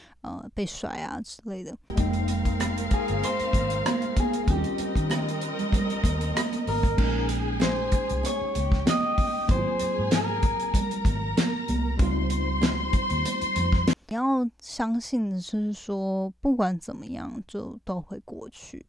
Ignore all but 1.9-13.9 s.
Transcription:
1.96 2.88 F1 medium
1.96 4.43 G#3 medium
1.96 4.44 A#3 medium
1.96 4.44 C4 medium
1.96 4.45 D#4 medium
1.96 4.44 A#4 medium
1.96 4.45 F5 medium
1.96 kick medium
1.96 closed hi-hat medium
1.96 muted conga soft
2.00 4.45 G5 medium
2.13 closed hi-hat soft
2.28 closed hi-hat medium
2.28 muted conga soft
2.45 kick medium
2.45 closed hi-hat soft
2.60 cross-stick medium
2.60 closed hi-hat medium
2.60 high conga medium
2.78 closed hi-hat medium
2.91 3.25 G#4 medium
2.91 kick medium
2.91 closed hi-hat medium
3.08 3.22 G1 medium
3.08 closed hi-hat soft
3.23 4.21 C5 loud
3.23 closed hi-hat medium
3.23 muted conga soft
3.40 muted fingered electric bass stroke soft
3.40 closed hi-hat soft
3.53 3.81 G#1 medium
3.53 kick medium
3.53 closed hi-hat medium
3.53 muted conga soft
3.70 cross-stick soft
3.70 closed hi-hat medium
3.85 cross-stick loud
3.85 closed hi-hat medium
3.85 high conga medium
4.02 closed hi-hat soft
4.02 high conga soft
4.16 4.50 G#4 medium
4.16 kick medium
4.16 closed hi-hat medium
4.16 high conga medium
4.34 closed hi-hat soft
4.46 4.63 D#2 medium
4.46 6.94 G3 medium
4.46 6.94 C4 medium
4.46 6.94 C4 soft
4.46 6.95 C#4 medium
4.46 6.95 A#4 medium
4.46 6.94 D#5 medium
4.46 kick medium
4.46 closed hi-hat medium
4.46 muted conga soft
4.51 4.56 D#4 soft
4.51 6.33 G4 medium
4.57 6.99 F4 medium
4.64 closed hi-hat soft
4.78 muted fingered electric bass stroke soft
4.78 closed hi-hat medium
4.78 muted conga soft
4.96 5.50 D#3 medium
4.96 kick medium
4.96 closed hi-hat soft
5.10 cross-stick loud
5.10 closed hi-hat medium
5.10 high conga medium
5.29 closed hi-hat soft
5.41 closed hi-hat medium
5.59 closed hi-hat soft
5.59 low conga medium
5.73 kick medium
5.73 closed hi-hat medium
5.73 muted conga soft
5.73 low conga medium
5.90 closed hi-hat soft
6.04 6.31 D#2 medium
6.04 kick medium
6.04 closed hi-hat medium
6.04 muted conga soft
6.21 closed hi-hat medium
6.35 cross-stick loud
6.35 closed hi-hat medium
6.35 high conga medium
6.52 closed hi-hat soft
6.52 high conga medium
6.67 6.95 G#1 medium
6.67 7.27 A#4 medium
6.67 open hi-hat medium
6.67 high conga medium
6.83 kick medium
6.83 closed hi-hat soft
6.96 7.89 A#1 medium
6.96 9.44 G#3 medium
6.96 9.45 A#3 medium
6.96 9.46 C#4 soft
6.96 8.52 G#4 medium
6.96 8.52 G#5 medium
6.96 kick loud
6.96 crash medium
6.96 muted conga soft
7.01 9.46 D#4 medium
7.29 closed hi-hat medium
7.29 muted conga soft
7.60 8.26 C5 medium
7.60 snare loud
7.60 closed hi-hat medium
7.60 high conga medium
7.92 muted fingered electric bass stroke soft
7.92 kick medium
7.92 closed hi-hat medium
8.09 8.23 C2 medium
8.09 closed hi-hat soft
8.23 8.89 C#5 loud
8.23 closed hi-hat medium
8.23 muted conga medium
8.41 muted fingered electric bass stroke soft
8.55 8.83 C#2 medium
8.55 9.48 G4 medium
8.55 9.48 G5 medium
8.55 closed hi-hat medium
8.55 muted conga soft
8.72 kick medium
8.72 snare soft
8.86 9.51 D#5 loud
8.86 snare loud
8.86 closed hi-hat medium
8.86 high conga medium
9.18 kick medium
9.18 open hi-hat soft
9.18 high conga medium
9.47 9.64 G#1 medium
9.47 11.95 F#3 medium
9.47 11.95 A#3 medium
9.47 11.96 C4 medium
9.47 10.71 G#4 medium
9.47 10.14 C5 loud
9.47 10.71 G#5 medium
9.47 kick loud
9.47 closed hi-hat medium
9.47 muted conga soft
9.52 9.58 E4 soft
9.58 12.00 F4 medium
9.79 muted fingered electric bass stroke soft
9.79 closed hi-hat medium
9.99 10.52 G#2 medium
10.11 11.66 A#4 medium
10.11 snare loud
10.11 closed hi-hat medium
10.11 high conga medium
10.43 kick medium
10.43 closed hi-hat medium
10.60 closed hi-hat soft
10.73 11.97 A#4 medium
10.73 11.97 A#5 medium
10.73 kick medium
10.73 closed hi-hat medium
10.73 muted conga soft
10.73 low conga medium
10.91 closed hi-hat soft
11.05 11.33 G#1 medium
11.05 kick medium
11.05 closed hi-hat medium
11.05 muted conga soft
11.37 snare loud
11.37 closed hi-hat medium
11.37 high conga medium
11.68 11.96 C2 medium
11.68 closed hi-hat medium
11.68 high conga medium
11.98 12.90 C#2 loud
11.98 13.93 G3 medium
11.98 13.93 C4 medium
11.98 13.93 D#4 medium
11.98 13.93 C5 medium
11.98 13.93 C6 medium
11.98 kick loud
11.98 closed hi-hat medium
11.98 muted conga medium
12.03 13.93 F4 medium
12.30 closed hi-hat medium
12.30 muted conga soft
12.61 snare medium
12.61 closed hi-hat medium
12.61 high conga medium
12.93 muted fingered electric bass stroke soft
12.93 kick medium
12.93 closed hi-hat medium
13.10 13.23 D#2 medium
13.10 closed hi-hat soft
13.25 closed hi-hat medium
13.25 muted conga soft
13.41 muted fingered electric bass stroke soft
13.41 closed hi-hat medium
13.56 13.83 F2 medium
13.56 closed hi-hat medium
13.56 muted conga soft
13.72 kick medium
13.72 snare soft
13.87 snare loud
13.87 closed hi-hat loud
13.87 high conga medium

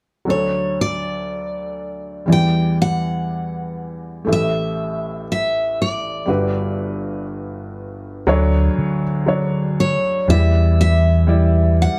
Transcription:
0.25 2.24 D2 soft
0.25 2.24 D3 soft
0.25 2.23 F#3 soft
0.25 2.24 D4 soft
0.25 2.25 A4 soft
0.30 0.80 C#5 medium
0.81 2.32 D5 medium
2.26 4.24 E2 soft
2.26 4.24 E3 soft
2.26 4.23 G3 soft
2.26 4.24 E4 soft
2.26 4.25 D5 soft
2.32 2.77 G5 medium
2.82 4.26 F#5 medium
4.25 6.24 A1 soft
4.25 6.24 A2 soft
4.25 6.22 A3 soft
4.25 6.23 G4 soft
4.25 6.24 E5 soft
4.33 5.26 E5 medium
5.32 5.81 E5 medium
5.82 7.26 D5 medium
6.26 8.24 G1 soft
6.26 8.24 G2 soft
6.26 8.23 G3 soft
6.26 8.25 F#4 soft
6.30 8.25 B4 soft
8.27 8.67 D2 medium
8.27 10.24 D2 medium
8.27 10.24 D3 medium
8.27 9.02 F#3 medium
8.27 9.02 D4 medium
8.27 9.03 C#5 medium
8.78 9.97 D3 medium
9.26 10.02 F#3 medium
9.26 10.02 D4 medium
9.26 10.03 C#5 medium
9.80 10.30 C#5 medium
10.28 11.86 E2 medium
10.28 11.98 E2 soft
10.28 11.98 E3 soft
10.28 11.02 G3 medium
10.28 11.03 E4 soft
10.28 11.03 D5 medium
10.28 10.80 E5 medium
10.81 11.75 E5 medium
11.27 11.98 G3 medium
11.27 11.98 E4 medium
11.27 11.98 D5 medium
11.82 11.98 F#5 medium

